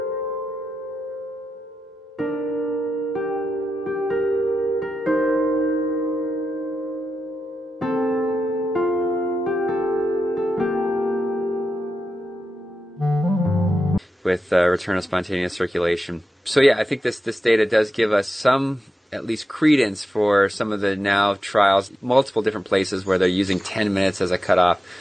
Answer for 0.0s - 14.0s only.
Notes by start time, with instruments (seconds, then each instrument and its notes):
Already playing: harp G4 A4 C5
2.19 harp D4 A#4
3.15 harp G4
3.86 harp G4
4.10 harp A#4
4.82 harp A#4
5.06 harp D#4 C5
7.81 harp C4 A4
8.75 harp F4
9.46 harp G4
9.68 harp A4
10.37 harp A4
10.57 harp A#3 G4
12.99 bass clarinet D3
13.23 bass clarinet F3
13.29 bass clarinet G3
13.37 bass clarinet F3
13.45 harp G2
13.68 bass clarinet D3
13.93 harp D3, bass clarinet G3